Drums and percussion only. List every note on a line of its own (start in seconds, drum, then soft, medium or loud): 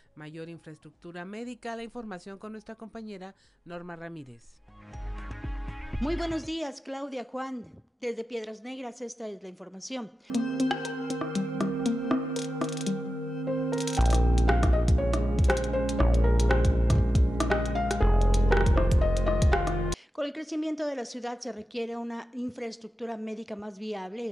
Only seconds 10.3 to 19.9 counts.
10.35 closed hi-hat medium
10.60 closed hi-hat soft
10.71 cross-stick medium
10.85 closed hi-hat medium
11.10 closed hi-hat soft
11.21 cross-stick soft
11.35 closed hi-hat medium
11.61 cross-stick soft
11.61 closed hi-hat soft
11.86 closed hi-hat medium
12.11 cross-stick medium
12.36 closed hi-hat medium
12.39 closed hi-hat soft
12.42 closed hi-hat soft
12.61 cross-stick medium
12.61 closed hi-hat soft
12.64 closed hi-hat soft
12.69 closed hi-hat soft
12.72 closed hi-hat soft
12.77 closed hi-hat soft
12.81 closed hi-hat soft
12.86 closed hi-hat medium
13.73 closed hi-hat soft
13.78 closed hi-hat soft
13.80 closed hi-hat medium
13.80 closed hi-hat soft
13.87 closed hi-hat medium
13.90 closed hi-hat soft
13.93 closed hi-hat soft
13.95 closed hi-hat soft
13.97 closed hi-hat soft
14.01 closed hi-hat medium
14.06 closed hi-hat medium
14.10 cross-stick medium
14.10 closed hi-hat medium
14.13 closed hi-hat soft
14.14 closed hi-hat medium
14.38 closed hi-hat medium
14.49 cross-stick loud
14.63 kick loud
14.63 cross-stick medium
14.63 closed hi-hat medium
14.88 kick loud
14.88 closed hi-hat medium
15.14 cross-stick medium
15.14 closed hi-hat medium
15.39 kick loud
15.39 closed hi-hat soft
15.44 closed hi-hat soft
15.50 cross-stick loud
15.50 closed hi-hat soft
15.57 closed hi-hat medium
15.64 closed hi-hat soft
15.89 closed hi-hat medium
16.00 cross-stick medium
16.14 closed hi-hat soft
16.40 closed hi-hat medium
16.51 cross-stick loud
16.65 kick loud
16.65 closed hi-hat medium
16.90 kick loud
16.90 cross-stick medium
16.90 closed hi-hat medium
16.93 kick medium
16.95 kick medium
16.98 kick medium
17.15 kick loud
17.15 closed hi-hat medium
17.40 cross-stick medium
17.40 closed hi-hat medium
17.51 cross-stick loud
17.66 closed hi-hat soft
17.91 cross-stick medium
17.91 closed hi-hat medium
18.22 closed hi-hat soft
18.34 closed hi-hat medium
18.52 cross-stick loud
18.57 cross-stick loud
18.61 cross-stick medium
18.66 kick loud
18.66 closed hi-hat medium
18.77 cross-stick medium
18.92 kick loud
18.92 closed hi-hat medium
19.17 closed hi-hat medium
19.28 cross-stick medium
19.42 kick loud
19.42 closed hi-hat medium
19.53 cross-stick loud
19.67 cross-stick medium
19.67 closed hi-hat soft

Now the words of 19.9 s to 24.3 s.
Con el crecimiento de la ciudad se requiere una infraestructura médica más viable.